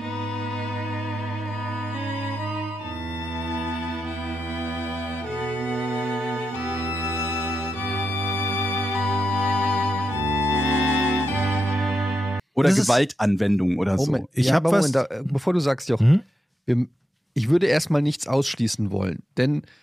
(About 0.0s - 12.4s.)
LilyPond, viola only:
\new Staff \with { instrumentName = "Viola" } { \time 6/8 \key gis \minor \tempo 4. = 50 b4. b8 cis'8 dis'8 | \key e \minor r8 b4. b4 | b8 b4 b8 b4 | b8 b4. b4 |
r8 c'4 b8 b4 | }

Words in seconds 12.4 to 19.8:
Oder Das ist- Gewaltanwendung oder Moment, Ich ja, hab aber was- da, bevor du sagst, Jochen, Mhm. wir, ich würde erstmal nichts ausschließen wollen, denn